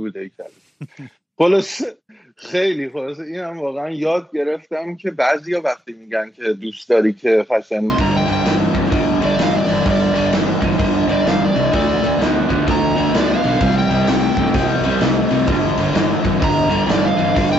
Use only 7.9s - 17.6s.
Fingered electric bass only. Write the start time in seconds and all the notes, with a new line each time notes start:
7.99 G1
8.28 G1
8.46 G1
8.75 G1
8.92 G1
9.39 G1
9.69 G1
9.86 G1
10.16 G1
10.32 G1
10.62 G1
10.79 G1
11.27 G1
11.56 C2
11.74 D2
12.03 D2
12.20 D2
12.51 D2
12.68 D2
13.14 D2
13.44 B1
13.61 C2
13.89 C2
14.09 C2
14.36 C2
14.54 C2
15.02 C2
15.31 C2
15.48 G1
15.78 G1
15.93 G1
16.25 G1
16.42 G1
16.89 G1
17.19 G1
17.37 G1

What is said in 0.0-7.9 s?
بوده خلاص خیلی خلاص این هم واقعا یاد گرفتم که بعضی ها وقتی میگن که دوست داری که خشن